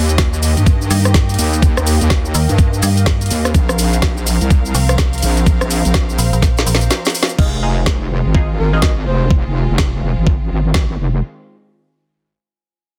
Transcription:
Already playing: D#2 D#3 A#3 C4 D#4 G4 A#4 D#5
0.09 closed hi-hat, shaker
0.18 G5, kick, snare, closed hi-hat, shaker
0.26 F5
0.33 shaker
0.43 open hi-hat, shaker
0.57 G2, closed hi-hat, shaker
0.66 kick, closed hi-hat, shaker
0.81 shaker
0.91 G2, open hi-hat, shaker
1.05 cross-stick, closed hi-hat, shaker
1.14 kick, snare, closed hi-hat, shaker
1.29 closed hi-hat, shaker
1.34 closed hi-hat
1.38 D#2, open hi-hat, shaker
1.53 closed hi-hat, shaker
1.62 kick, closed hi-hat, shaker
1.77 D#2, cross-stick, shaker
1.87 open hi-hat, shaker
2.01 D#2, closed hi-hat, shaker
2.10 kick, snare, closed hi-hat, shaker
2.25 shaker
2.35 D#2, open hi-hat, shaker
2.49 G2, closed hi-hat, shaker
2.58 kick, closed hi-hat, shaker
2.73 shaker
2.83 G2, open hi-hat, shaker
2.97 closed hi-hat, shaker
3.06 kick, snare, closed hi-hat, shaker
3.21 closed hi-hat, shaker
3.26 closed hi-hat
3.31 D#2, open hi-hat, shaker
3.45 cross-stick, closed hi-hat, shaker
3.54 A#1 F3 C4 A#4 F5, kick, closed hi-hat, shaker
3.69 cross-stick, shaker
3.79 open hi-hat, shaker
3.89 C5
3.93 closed hi-hat, shaker
4.02 kick, snare, closed hi-hat, shaker
4.17 shaker
4.27 open hi-hat, shaker
4.41 C2, closed hi-hat, shaker
4.50 kick, closed hi-hat, shaker
4.65 shaker
4.74 C2, open hi-hat, shaker
4.89 cross-stick, closed hi-hat, shaker
4.98 kick, snare, closed hi-hat, shaker
5.13 closed hi-hat, shaker
5.18 closed hi-hat
5.22 A#1, open hi-hat, shaker
5.37 closed hi-hat, shaker
5.46 kick, closed hi-hat, shaker
5.61 A#1, cross-stick, shaker
5.71 open hi-hat, shaker
5.85 A#1, closed hi-hat, shaker
5.94 kick, snare, closed hi-hat, shaker
6.09 shaker
6.19 A#1, open hi-hat, shaker
6.33 A#1, closed hi-hat, shaker
6.42 kick, snare, closed hi-hat, shaker
6.57 snare, shaker
6.66 A#1, open hi-hat, shaker
6.75 snare
6.81 closed hi-hat, shaker
6.91 snare, closed hi-hat, shaker
7.05 snare, closed hi-hat, shaker
7.10 closed hi-hat
7.15 open hi-hat, shaker
7.23 snare
7.29 closed hi-hat, shaker
7.39 F1 D#3 G#3 C4 D#4 F4 G#4, kick, crash
7.63 D#4 F4 G#4
7.86 kick, snare
8.07 G#5
8.25 G#1
8.35 D#4 F4 G#4, kick
8.58 G#1 A#4
8.73 D#4 F4 G#4 D#5
8.82 D#5, kick, snare
9.06 F1 C5
9.31 kick
9.45 F1
9.69 F1
9.78 kick, snare
10.03 F1
10.17 G#1
10.27 kick
10.51 G#1
10.74 kick, snare
10.99 F1

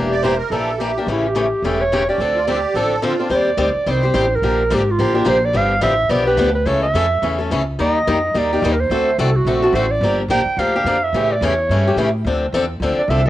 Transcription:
Already playing: E1 E3 A#3 D4 G4
0.11 D5
0.22 E3 A#3 D4 G4 C5
0.38 A#4
0.50 A#1 E3 A#3 D4 G4 A4
0.78 E3 A#3 D4 G4
0.97 A#3 D4 G4
1.06 A1 C#3 E3 A3 C#4 G4
1.11 E4
1.27 G4
1.35 C#3 E3 A3 C#4 G4
1.62 E1 C#3 E3 A3 C#4 G4 A4
1.81 C#5
1.92 C#3 E3 A3 C#4 G4
2.09 A3 C#4 G4 D5
2.18 D2 D3 F3 C4 D4 A4
2.35 F4
2.47 D3 F3 C4 D4 G4 A4
2.74 A1 D3 F3 C4 D4 A4
3.02 D3 F3 C4 D4 F4 A4
3.19 C4 D4 A4
3.29 D#2 D#3 G3 C4 G4 C5
3.35 D5
3.57 D2 D#3 G3 C4 G4 C5
3.75 muted upright bass stroke
3.86 C2 D#3 G3 C4 G4 C5
3.91 C5
4.03 C4 G4 C5
4.14 A1 D#3 G3 C4 G4 C5
4.35 A#4
4.42 A#1 D3 F3 A#3 D4 G4
4.70 G#1 D3 F3 A#3 D4 G4
4.74 G4
4.91 F4
4.99 A1 D3 F3 A#3 D4 G4
5.14 A#3 D4 G4
5.25 A#1 D3 F3 A#3 D4 G4
5.29 C5
5.45 D5
5.53 G1 D3 F3 B3 D4 G4 F5
5.81 A1 D3 F3 B3 D4 G4 E5
6.09 B1 D3 F3 B3 D4 G4 D5
6.26 B3 D4 G4 B4
6.37 D2 D3 F3 B3 D4 G4
6.55 B4
6.65 C#2 C#3 E3 A3 C#4 A4 C#5
6.83 E5
6.94 F2 C#3 E3 A3 C#4 A4
7.22 E2 C#3 E3 A3 C#4 A4
7.39 A3 C#4 A4
7.51 C#2 C#3 E3 A3 C#4 A4
7.79 D#2 D#3 G3 A#3 D#4 G4 D#5
8.07 F2 D#3 G3 A#3 D#4 G4
8.34 D#2 D#3 G3 A#3 D#4 G4 D5
8.53 A#3 D#4 G4
8.62 D#2 D#3 G3 A#3 D#4 G4
8.72 A#4
8.80 C5
8.90 D2 D3 A3 C4 F#4 A4
9.18 C2 D3 A3 C4 F#4 A4
9.36 F#4
9.45 A#1 D3 A3 C4 F#4 A4
9.62 C4 F#4 A4
9.73 A1 D3 A3 C4 F#4 A4 C5
9.91 D5
10.01 G1 D3 F3 A#3 D4 G4
10.28 A#1 D3 F3 A#3 D4 G4 G5
10.45 muted upright bass stroke
10.57 D2 D3 F3 A#3 D4 G4 F5
10.75 A#3 D4 G4
10.84 F2 D3 F3 A#3 D4 G4
11.03 E5
11.13 A2 C#3 E3 A3 C#4 G4
11.32 D5
11.41 E2 C#3 E3 A3 C#4 G4 C#5
11.69 G2 C#3 E3 A3 C#4 G4
11.87 A3 C#4 G4
11.96 A2 C#3 E3 A3 C#4 G4
12.24 D2 D3 F3 C4 D4 A4
12.52 E2 D3 F3 C4 D4 A4
12.80 D2 D3 F3 C4 D4 A4
12.96 D5, muted upright bass stroke
13.08 C2 D3 F3 C4 D4 A4 E5
13.26 A4

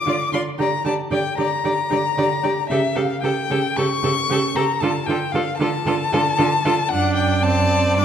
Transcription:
Already playing: D6
0.06 D3 F4 D5
0.32 D3 F4 D5 C6
0.59 D3 G4 D5 A#5
0.85 D3 G4 D5 A5
1.11 D3 G4 D5 G5
1.37 D3 G4 D5 A#5
1.64 D3 G4 D5
1.90 D3 G4 D5
2.18 D3 G4 D5
2.43 D3 G4 D5
2.70 C#3 G4 A4 E5
2.95 C#3 G4 A4 F5
3.22 C#3 G4 A4 G5
3.50 C#3 G4 A4
3.77 C#3 G4 A4 C#6
4.03 C#3 G4 A4
4.29 C#3 G4 A4
4.55 C#3 G4 A4 A#5
4.80 D3 F4 A4 A5
5.06 D3 F4 A4 G5
5.32 D3 F4 A4 F5
5.58 D3 F4 A4 A5
5.86 D3 F4 A4
6.13 D3 F4 A4
6.38 D3 F4 A4
6.65 D3 F4 A4
6.89 F#2 D4 D5 F#5
7.16 G5
7.43 C4 A5
7.97 G2 D4 D6

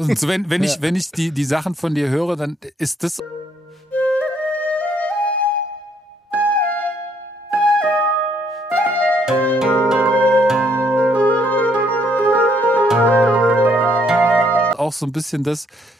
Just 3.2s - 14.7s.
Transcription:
Already playing: D#3
3.91 C5
4.21 D#5
4.28 C5 F5
4.35 D#5
4.81 F5
5.10 G#5
6.32 G#5
6.62 F5
7.51 G#5
7.82 D#5
8.70 F5
8.78 G#5
8.85 F5
9.00 D#5
9.23 D#5
9.28 C3 C5
9.61 G#3 A#4
9.91 C4 C5
10.00 A#4
10.06 C5
10.50 C3 C5
10.54 C5
10.95 A#4
11.11 G#4
11.30 A#4
11.41 C5
11.58 A#4
11.73 G#4
11.87 A#4
12.03 C5
12.18 G#4
12.25 G#4
12.32 A#4
12.46 C5
12.63 A#4
12.74 G#4 A#4
12.78 G#4
12.90 A#2 A#4
13.06 C5
13.22 G#4
13.32 A#4 C5
13.39 A#4
13.50 C5
13.54 C5
13.65 D#5
13.69 D#5 F5
13.76 D#5
13.81 F5
13.93 F5
13.97 D#5
14.09 F3 F5
14.16 F5
14.24 D#5
14.29 D#5
14.38 F5
14.45 F5
14.55 D#5

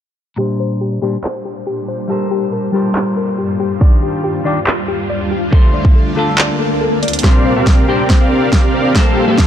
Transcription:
0.36 A#2 G3 D4 G4 C5
0.40 C5
0.60 C5
0.81 G4
1.02 A#2 G3 D4 G4 C5
1.24 C5, clap
1.45 G4
1.67 G4
1.88 C5
2.08 G2 G3 A#3 F4 G4 A4 A#4 A5
2.12 C5
2.31 G4
2.53 A#4
2.72 G3 F4 G4 A4 A#4
2.76 C5
2.95 G4, clap
3.17 A#4
3.38 G4
3.60 G4
3.79 D#2 D#3 D4 F4 G4 D5, kick
4.03 G4
4.24 G4
4.44 D#3 D4 F4 G4 D5
4.67 G4, clap
4.88 G4
5.10 D5
5.31 G4
5.51 D2 D3 A3 C4 F4 A4, kick
5.55 C5
5.74 D5
5.85 kick
5.95 A4
6.15 D3 A3 F4 A4
6.38 D5, clap, swell
6.59 A4
6.81 A4
7.03 D5, closed hi-hat
7.08 closed hi-hat
7.13 closed hi-hat
7.19 A#2, closed hi-hat
7.23 A#2 G3 C4 D4 G4 A#4 C5 D5 F5, kick, snare, riser
7.45 C5
7.56 C4 G4 A#4 D5 F5
7.67 G4, kick, snare
7.87 A#2 G3 C4 D4 G4 A#4 C5 D5 G5
8.10 C5, kick, snare
8.21 C4 G4 A#4 D5 F5
8.31 G4
8.53 C4 G4 A#4 D5 F5, kick, snare
8.74 C5
8.93 G2 G3 A#3 C4 F4 G4 A4 A#4 C5 F5 A5, kick, snare
9.17 G4
9.28 A#3 G4 A4 C5 F5
9.38 A#4, kick, snare

